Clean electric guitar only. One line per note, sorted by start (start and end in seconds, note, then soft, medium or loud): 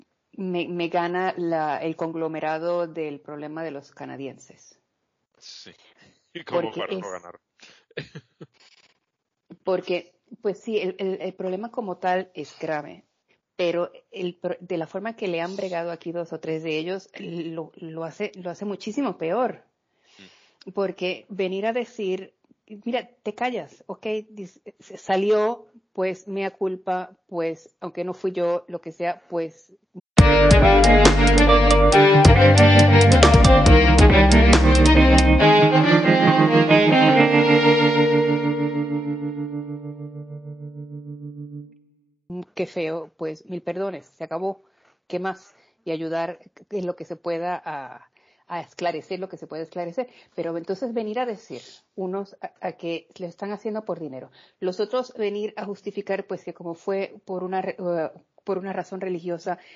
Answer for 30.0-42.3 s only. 30.18 30.39 D3 medium
30.40 31.04 D3 medium
30.84 31.92 A#3 medium
31.05 31.91 D3 medium
31.49 31.69 D5 loud
31.71 32.79 D5 medium
31.92 32.13 D3 medium
32.14 32.78 D3 medium
32.36 33.45 G3 medium
32.58 33.66 A#3 medium
32.79 33.66 D3 medium
33.23 33.43 D5 loud
33.44 33.66 D5 medium
33.66 33.87 D#3 medium
33.88 34.52 D#3 medium
34.10 35.18 G3 loud
34.31 35.40 A#3 medium
34.53 35.39 D#3 loud
34.97 35.17 D#4 medium
35.18 35.40 D#4 medium
35.40 35.61 D#3 medium
35.62 36.26 D#3 medium
35.84 36.92 F3 medium
36.05 37.12 G#3 medium
36.27 37.14 D#3 medium
36.71 36.91 D#4 loud
36.92 37.14 D#4 medium
37.08 41.63 D3 medium
37.12 37.16 G3 medium
37.16 41.71 A#3 medium
37.16 41.75 D4 medium